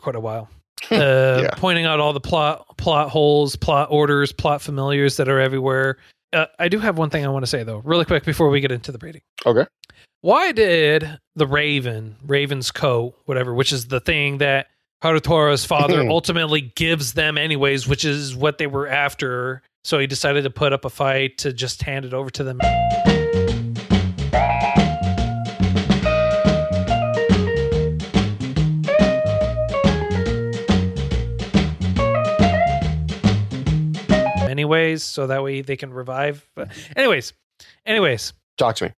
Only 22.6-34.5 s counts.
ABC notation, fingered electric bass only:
X:1
M:4/4
L:1/8
Q:"Swing" 1/4=141
K:Bbm
V:1 name="Fingered electric bass" clef=bass
B,,,2 E,, G,, B,,2 G,, D,, | B,,,2 E,, G,, B,,2 G,, D,, | B,,,2 E,, G,, B,,2 G,, D,, | E,,2 A,, C, E,2 C, A,,, |
B,,,2 E,, G,, B,,2 G,, D,, | B,,,2 E,, G,, B,,2 G,, D,, | E,,2 A,, C, E,2 C, G,, |]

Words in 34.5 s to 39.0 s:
anyways, so that way they can revive. But anyways, anyways, Talk to me.